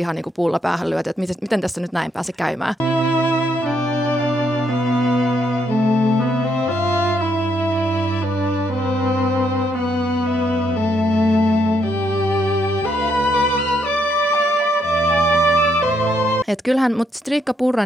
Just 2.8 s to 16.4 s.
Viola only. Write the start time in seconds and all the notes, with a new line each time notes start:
Already playing: E4
3.65 D4
4.69 B3
5.69 A3
6.20 B3
6.45 C4
6.69 F4
7.21 E4
8.22 D4
8.73 C4
9.75 B3
10.76 A3
11.84 G4
12.86 B4
13.86 D5
14.83 D5
15.83 C5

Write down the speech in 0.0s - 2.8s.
ihan niin kuin puulla päähän lyöty, että miten, miten tässä nyt näin pääsi käymään.